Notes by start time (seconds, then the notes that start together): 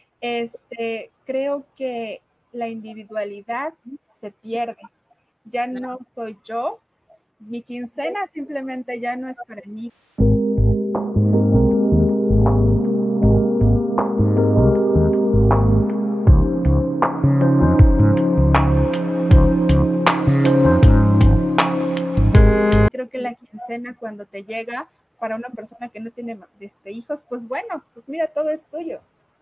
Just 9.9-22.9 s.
10.18 G#1 C3 G#3 A#3 C4 G4 A#4, closed hi-hat
10.58 G#1, closed hi-hat
10.95 clap, closed hi-hat
11.16 G#2
11.33 G#3 C4 G4 A#4, closed hi-hat
11.52 C2 G#3 C4 G4 A#4
11.71 closed hi-hat
11.92 D#2
12.09 closed hi-hat
12.30 G#1
12.47 clap, closed hi-hat
12.85 closed hi-hat
13.22 G#1 G#3 C4 G4 A#4, closed hi-hat
13.61 G#1, closed hi-hat
13.99 clap, closed hi-hat
14.19 G#2
14.36 G#3 C4 G4 A#4, closed hi-hat
14.55 C2 G#3 C4 G4 A#4
14.75 closed hi-hat
14.95 D#2
15.13 closed hi-hat
15.33 G#1
15.51 clap, closed hi-hat
15.89 closed hi-hat
16.26 C#2 C#3 F3 C#4 D#4 C5, kick, closed hi-hat
16.65 C#2, closed hi-hat
17.03 clap, closed hi-hat
17.23 C#3
17.40 F3 C#4 D#4 C5, closed hi-hat
17.59 F2 F3 C#4 D#4 C5
17.79 muted fretless electric bass stroke, kick, closed hi-hat
17.99 G#2
18.17 closed hi-hat
18.37 C#2
18.55 clap, closed hi-hat
18.93 closed hi-hat
19.29 C#2 F3 C#4 D#4 C5, kick, closed hi-hat
19.69 C#2, closed hi-hat
20.07 clap, closed hi-hat
20.27 C#3
20.44 F3 C#4 D#4 C5, closed hi-hat
20.63 F2 F3 C#4 D#4 C5
20.83 G#2, kick, closed hi-hat
21.21 G#1, kick, closed hi-hat
21.59 clap, closed hi-hat
21.97 closed hi-hat
22.17 G#1
22.33 G#1 G#3 C4 G4 A#4, kick, closed hi-hat
22.72 G#1, closed hi-hat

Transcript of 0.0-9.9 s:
Este, creo que la individualidad se pierde. Ya no soy yo. Mi quincena simplemente ya no es para mí.